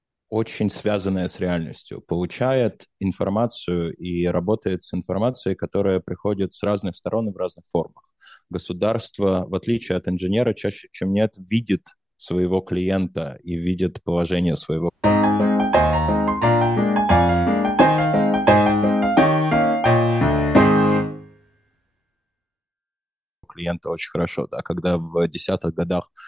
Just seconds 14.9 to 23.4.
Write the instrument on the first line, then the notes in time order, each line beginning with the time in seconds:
grand piano
15.04 G#2 C4 D#5 A#5
15.23 G#5
15.39 G#3 C4 D#4
15.60 G5
15.73 D#2 C5 D#5 G#5
15.93 A#5
16.08 G#3 C4 D#4
16.28 C6
16.42 A#2 D4 D5 F5 A#5
16.61 G5
16.76 G#3 A#3 D4
16.96 G#5
17.09 F2 D5 F5 G#5
17.29 F5
17.46 G#3 A#3 D4
17.65 G5
17.79 D#3 C5 D#5 G#5
17.98 F5
18.13 G#3 C4 D#4
18.34 G5
18.47 G#2 C5 D#5 G#5
18.66 G5
18.83 G#3 C4 D#4
19.02 F5
19.17 D#3 G4 C#5 D#5 G5
19.51 A#3 C#4 D#4 F5
19.84 A#2 C#5 D#5 G5
20.21 D2 D3
20.55 G#2 D#3 C4 D#4 G#4 C5 C6